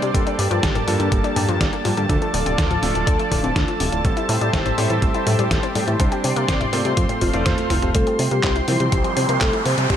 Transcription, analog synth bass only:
0.02 0.11 C3 medium
0.14 0.23 G1 loud
0.39 0.48 G2 medium
0.51 0.60 G2 medium
0.63 0.81 G1 medium
0.88 0.97 G2 medium
1.00 1.09 G2 medium
1.12 1.21 G1 medium
1.36 1.45 G2 medium
1.49 1.58 G2 medium
1.61 1.70 G1 medium
1.85 1.94 G2 medium
1.97 2.06 G2 medium
2.09 2.19 D2 loud
2.34 2.43 D1 medium
2.46 2.55 D1 medium
2.58 2.76 D2 medium
2.83 2.92 D1 medium
2.95 3.04 D1 medium
3.07 3.16 D2 medium
3.31 3.41 D1 medium
3.43 3.53 D1 loud
3.56 3.65 D2 medium
3.81 3.89 D1 loud
3.93 4.02 D1 medium
4.05 4.14 A1 loud
4.29 4.38 A2 medium
4.41 4.50 A2 medium
4.53 4.72 A1 medium
4.78 4.87 A2 medium
4.90 4.99 A2 medium
5.02 5.11 A1 medium
5.27 5.36 A2 medium
5.39 5.48 A2 medium
5.51 5.60 A1 medium
5.75 5.84 A2 loud
5.88 5.97 A2 loud
6.00 6.09 C2 loud
6.24 6.33 C3 medium
6.36 6.45 C3 medium
6.49 6.67 C2 medium
6.73 6.82 C3 medium
6.85 6.94 C3 medium
6.97 7.06 F2 medium
7.22 7.31 F1 medium
7.34 7.43 F1 loud
7.46 7.55 F2 medium
7.71 7.80 F1 medium
7.83 7.92 F1 loud
7.95 8.04 C2 loud
8.19 8.28 C3 medium
8.31 8.40 C3 medium
8.44 8.62 C2 medium
8.68 8.77 C3 medium
8.80 8.89 C3 medium
8.92 9.02 C2 medium
9.17 9.26 C3 medium
9.29 9.38 C3 medium
9.41 9.50 C2 medium
9.66 9.75 C3 medium
9.78 9.87 C3 loud
9.90 9.96 C2 loud

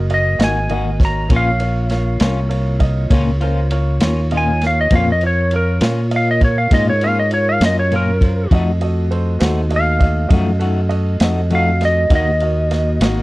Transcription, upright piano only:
0.09 0.32 F#4 medium
0.09 0.33 A#4 soft
0.09 0.33 D#5 medium
0.39 0.62 F#4 soft
0.39 0.63 A#4 soft
0.39 0.63 D#5 medium
0.69 0.93 F#4 medium
0.69 0.93 A#4 soft
0.69 0.93 D#5 medium
0.99 1.23 F#4 soft
0.99 1.23 A#4 soft
0.99 1.23 C#5 medium
1.29 1.52 F4 medium
1.29 1.52 A#4 medium
1.29 1.53 C#5 medium
1.59 1.83 F4 soft
1.59 1.83 A#4 soft
1.59 1.83 C#5 medium
1.90 2.13 F4 medium
1.90 2.13 A#4 soft
1.90 2.13 C#5 medium
2.21 2.43 F4 medium
2.21 2.44 A#4 medium
2.21 2.44 C#5 medium
2.49 2.73 F4 medium
2.49 2.73 A#4 medium
2.49 2.73 C#5 medium
2.79 3.03 F4 medium
2.79 3.03 A#4 medium
2.79 3.03 D#5 medium
3.10 3.33 F4 medium
3.10 3.33 A#4 medium
3.10 3.33 C#5 medium
3.42 3.64 F4 medium
3.42 3.64 A#4 medium
3.42 3.64 C5 medium
3.71 3.94 F4 medium
3.71 3.94 A#4 medium
3.71 3.94 C#5 medium
4.02 4.24 F4 medium
4.02 4.24 A#4 medium
4.02 4.25 C#5 medium
4.31 4.54 F4 medium
4.31 4.54 A#4 soft
4.31 4.54 D#5 medium
4.63 4.84 F4 soft
4.63 4.85 A#4 soft
4.63 4.85 C#5 medium
4.92 5.14 F4 medium
4.92 5.15 A#4 medium
4.92 5.15 C#5 medium
5.23 5.45 F4 soft
5.23 5.45 A#4 soft
5.23 5.45 C#5 medium
5.52 5.74 F4 soft
5.52 5.75 A#4 soft
5.52 5.75 C#5 medium
5.82 6.04 F4 soft
5.82 6.04 A#4 soft
5.82 6.05 C#5 medium
6.11 6.34 F4 soft
6.11 6.34 A#4 soft
6.11 6.34 D#5 medium
6.41 6.64 F4 soft
6.41 6.64 A#4 soft
6.41 6.64 C#5 medium
6.72 6.94 F4 soft
6.72 6.94 A#4 soft
6.72 6.95 D#5 medium
7.02 7.24 F4 soft
7.02 7.25 A#4 soft
7.02 7.25 C#5 medium
7.32 7.54 F4 medium
7.32 7.55 A#4 soft
7.32 7.55 C#5 medium
7.62 7.84 F4 soft
7.62 7.85 A#4 soft
7.62 7.85 D#5 medium
7.93 8.14 F4 medium
7.93 8.15 A#4 soft
7.93 8.15 C#5 medium
8.21 8.44 F4 soft
8.21 8.44 A#4 soft
8.21 8.44 C5 soft
8.51 8.74 F#4 medium
8.51 8.74 A4 medium
8.51 8.74 D#5 medium
8.81 9.04 F#4 medium
8.81 9.04 A4 medium
8.81 9.04 D#5 medium
9.11 9.34 F#4 medium
9.11 9.34 A4 medium
9.11 9.34 C5 medium
9.39 9.63 F#4 medium
9.39 9.63 A4 medium
9.39 9.63 C5 medium
9.69 9.93 F#4 medium
9.69 9.94 A4 soft
9.69 9.94 D#5 medium
9.99 10.23 F#4 medium
9.99 10.23 A4 soft
9.99 10.23 D#5 medium
10.28 10.52 F#4 medium
10.28 10.53 A4 soft
10.28 10.53 D#5 medium
10.59 10.83 F#4 medium
10.59 10.83 A4 medium
10.59 10.83 F#5 medium
10.89 11.13 F#4 medium
10.89 11.13 A4 medium
10.89 11.13 D#5 medium
11.20 11.43 F#4 soft
11.20 11.44 A4 medium
11.20 11.44 D#5 medium
11.50 11.73 F#4 medium
11.50 11.73 A4 medium
11.50 11.74 F#5 medium
11.81 12.04 F#4 soft
11.81 12.04 A4 soft
11.81 12.04 D#5 soft
12.10 12.33 F#4 medium
12.10 12.34 A#4 medium
12.10 12.34 D#5 medium
12.41 12.64 F#4 medium
12.41 12.64 A#4 soft
12.41 12.64 D#5 medium
12.70 12.93 F#4 soft
12.70 12.94 A#4 soft
12.70 12.94 D#5 medium
13.01 13.22 F#4 medium
13.01 13.22 A#4 medium
13.01 13.22 D#5 medium

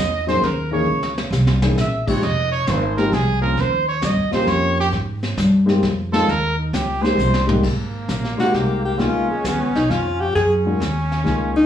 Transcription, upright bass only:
0.00 0.41 E2 medium
0.42 0.86 D#2 medium
0.86 1.30 C#2 medium
1.30 1.75 C2 loud
1.75 2.20 A#1 medium
2.22 2.66 F1 medium
2.67 3.11 G#1 loud
3.12 3.56 C2 medium
3.57 4.01 D#2 medium
4.02 4.18 G2 loud
4.16 4.31 D#2 medium
4.32 4.46 C#2 medium
4.47 4.91 F2 loud
4.92 5.36 G#2 medium
5.37 5.81 G2 loud
5.83 6.27 F2 medium
6.28 6.72 D#2 loud
6.73 7.17 C#2 medium
7.18 7.62 C2 loud
7.63 8.07 G#1 medium
8.08 8.37 A#1 medium
8.38 muted upright bass stroke soft
8.53 8.97 C2 medium
8.99 9.27 C#2 medium
9.28 muted upright bass stroke soft
9.44 9.58 D#2 medium
9.58 9.73 C#2 medium
9.73 9.88 B1 medium
9.90 10.33 F2 medium
10.35 10.79 F#2 medium
10.80 11.24 D#2 medium
11.25 11.65 C#2 medium

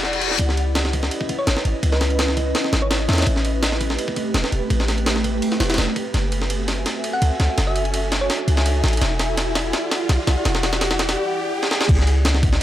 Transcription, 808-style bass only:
0.00 0.38 E1 medium
0.39 1.10 C#2 loud
1.47 1.56 G#1 medium
1.65 1.74 G#1 medium
1.83 2.53 C#2 loud
2.73 3.07 G#1 medium
3.09 3.25 E2 loud
3.27 3.97 A1 loud
4.34 4.43 E1 loud
4.52 4.61 E1 medium
4.70 5.41 A1 loud
5.60 5.78 E1 medium
5.78 5.87 E1 medium
6.14 6.85 F#1 loud
7.22 7.30 C#2 loud
7.40 7.48 C#2 medium
7.58 8.28 F#1 loud
8.48 8.82 C#2 medium
8.84 9.00 A1 loud
9.01 9.72 E1 loud
10.09 10.18 B1 loud
10.27 10.36 B1 medium
10.45 11.16 E1 loud
11.89 12.60 C#2 loud

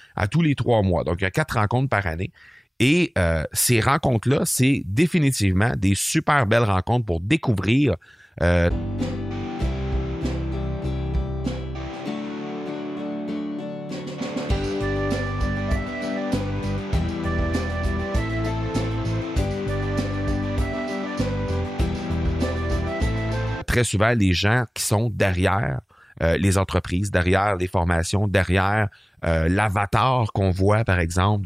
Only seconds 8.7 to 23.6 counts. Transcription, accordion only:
14.82 15.75 D5 loud
15.68 16.17 E5 loud
16.16 16.31 D5 medium
16.31 16.74 B4 medium
17.25 18.18 D5 loud
18.16 18.47 E5 loud
18.46 19.03 A4 medium
19.68 20.55 D5 medium
20.59 21.06 E5 loud
21.06 21.20 D5 loud
21.20 21.62 B4 medium
22.41 22.88 D5 loud
22.86 22.99 E5 loud
23.01 23.32 E5 loud
23.33 23.62 C5 medium

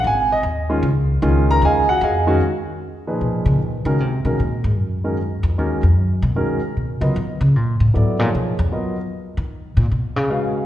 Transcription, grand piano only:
0.07 0.31 G#5 loud
0.32 0.40 D#5 loud
0.70 0.82 D#3 medium
0.70 0.82 G#3 medium
0.70 0.82 C#4 medium
0.70 0.82 F4 medium
1.22 1.82 D#3 medium
1.22 1.83 G#3 medium
1.22 1.83 C#4 medium
1.22 1.83 F4 medium
1.51 1.63 A#4 medium
1.51 1.63 A#5 loud
1.65 1.89 G#4 medium
1.65 1.89 D#5 medium
1.65 1.89 F5 medium
1.65 1.88 G#5 medium
1.89 2.02 F#4 medium
1.89 2.02 F#5 loud
2.04 2.33 G#4 medium
2.04 2.33 D#5 medium
2.04 2.33 F5 medium
2.04 2.33 G#5 medium
2.27 2.40 D#3 medium
2.27 2.40 G#3 medium
2.27 2.40 C#4 medium
2.27 2.40 F#4 medium
3.07 3.58 A#2 medium
3.07 3.57 F3 medium
3.07 3.57 D#4 medium
3.07 3.58 G#4 soft
3.07 3.58 B4 medium
3.86 3.98 D#3 medium
3.86 3.98 G#3 medium
3.86 3.98 C#4 medium
3.86 3.98 F#4 soft
3.86 3.98 A#4 medium
4.25 4.38 D#3 medium
4.25 4.38 G#3 medium
4.25 4.38 C#4 medium
4.25 4.38 F#4 soft
4.25 4.38 A#4 medium
5.04 5.17 D#3 soft
5.04 5.16 G#3 soft
5.04 5.17 C#4 soft
5.04 5.17 F#4 soft
5.04 5.17 A#4 medium
5.58 5.81 D#3 soft
5.58 5.81 G#3 medium
5.58 5.81 C#4 medium
5.58 5.81 F#4 soft
5.58 5.81 A#4 medium
6.36 6.59 D#3 medium
6.36 6.59 G#3 medium
6.36 6.59 C#4 medium
6.36 6.59 F#4 soft
6.36 6.59 A#4 medium
7.01 7.13 F#3 soft
7.01 7.14 B3 soft
7.01 7.14 F4 soft
7.01 7.14 A#4 medium
7.01 7.14 D#5 medium
7.94 8.17 F#3 soft
7.94 8.17 B3 soft
7.94 8.17 E4 soft
7.94 8.17 A4 soft
7.94 8.17 D5 medium
8.19 8.53 F3 soft
8.19 8.54 A#3 soft
8.19 8.54 D#4 soft
8.19 8.54 G#4 soft
8.19 8.54 C#5 soft
8.72 8.95 F#3 soft
8.72 8.95 B3 soft
8.72 8.95 F4 soft
8.72 8.96 A#4 soft
8.72 8.96 D#5 medium
10.30 10.65 G#3 medium
10.30 10.65 C#4 soft
10.30 10.65 F#4 soft
10.30 10.65 B4 soft
10.30 10.65 F5 medium

